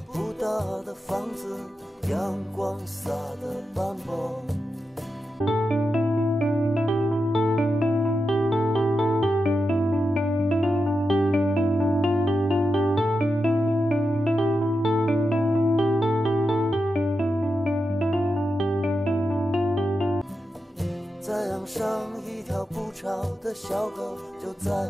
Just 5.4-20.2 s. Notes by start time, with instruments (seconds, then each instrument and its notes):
5.47 tine electric piano A2, synth keys A4
5.71 tine electric piano A2, synth keys D4
5.94 tine electric piano C4, synth keys E4
6.18 tine electric piano E4
6.41 synth keys D4
6.65 tine electric piano A2
6.77 synth keys E4
6.88 tine electric piano E4, synth keys G4
7.11 tine electric piano E4
7.35 tine electric piano A2, synth keys A4
7.58 tine electric piano A2, synth keys D4
7.82 tine electric piano C4, synth keys E4
8.05 tine electric piano E4
8.29 synth keys G4
8.52 tine electric piano A2, synth keys A4
8.75 tine electric piano E4, synth keys G4
8.99 tine electric piano E4, synth keys A4
9.22 tine electric piano G2, synth keys G4
9.46 tine electric piano G2, synth keys D4
9.69 tine electric piano B3, synth keys E4
9.93 tine electric piano D4
10.16 synth keys D4
10.40 tine electric piano G2
10.51 synth keys E4
10.63 tine electric piano D4, synth keys F4
10.86 tine electric piano D4
11.10 tine electric piano G2, synth keys G4
11.33 tine electric piano G2, synth keys D4
11.57 tine electric piano B3, synth keys E4
11.80 tine electric piano D4
12.04 synth keys F4
12.27 tine electric piano G2, synth keys G4
12.51 tine electric piano D4, synth keys F4
12.74 tine electric piano D4, synth keys G4
12.97 tine electric piano A2, synth keys A4
13.21 tine electric piano A2, synth keys D4
13.44 tine electric piano C4, synth keys E4
13.68 tine electric piano E4
13.91 synth keys D4
14.15 tine electric piano A2
14.27 synth keys E4
14.38 tine electric piano E4, synth keys G4
14.61 tine electric piano E4
14.85 tine electric piano A2, synth keys A4
15.08 tine electric piano A2, synth keys D4
15.32 tine electric piano C4, synth keys E4
15.55 tine electric piano E4
15.79 synth keys G4
16.02 tine electric piano A2, synth keys A4
16.25 tine electric piano E4, synth keys G4
16.49 tine electric piano E4, synth keys A4
16.72 tine electric piano G2, synth keys G4
16.96 tine electric piano G2, synth keys D4
17.19 tine electric piano B3, synth keys E4
17.43 tine electric piano D4
17.66 synth keys D4
17.90 tine electric piano G2
18.01 synth keys E4
18.13 tine electric piano D4, synth keys F4
18.36 tine electric piano D4
18.60 tine electric piano G2, synth keys G4
18.83 tine electric piano G2, synth keys D4
19.06 tine electric piano B3, synth keys E4
19.30 tine electric piano D4
19.54 synth keys F4
19.77 tine electric piano G2, synth keys G4
20.00 tine electric piano D4, synth keys F4